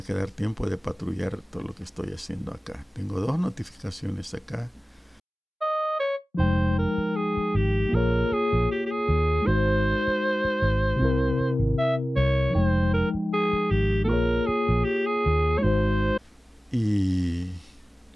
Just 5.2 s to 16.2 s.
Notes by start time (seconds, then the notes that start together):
5.61 D#5
6.00 C#5
6.34 F3 D#4
6.39 F1 C5 G5
6.43 G#3
6.78 A#4
6.98 muted fingered electric bass stroke
7.16 G#4
7.37 muted fingered electric bass stroke
7.55 G#1 G4
7.89 A#3 F4
7.93 A#1 G#4 A#4 C#5
8.32 G#4, muted fingered electric bass stroke
8.53 A#1
8.71 G4
8.86 G4
8.91 G#4
9.09 D#2
9.42 G#3 D#4
9.47 G#1 F#4 C5
10.07 muted fingered electric bass stroke
10.44 muted fingered electric bass stroke
10.62 G#1
10.96 C3 C4
11.01 C2 E4 A#4
11.40 muted fingered electric bass stroke
11.59 G#1
11.78 E5
12.16 C2 C#5
12.50 F3 D#4
12.54 F1 G#3 C5 G5
12.94 A#4
13.14 muted fingered electric bass stroke
13.33 G#4
13.53 muted fingered electric bass stroke
13.71 G#1 G4
14.04 A#3 F4 A4
14.08 A#1 G#4 A#4
14.13 C#5
14.47 G#4, muted fingered electric bass stroke
14.69 A#1
14.85 G4
15.06 G#4
15.26 D#2
15.58 G#3 D#4 C#5
15.62 G#1 F#4 C5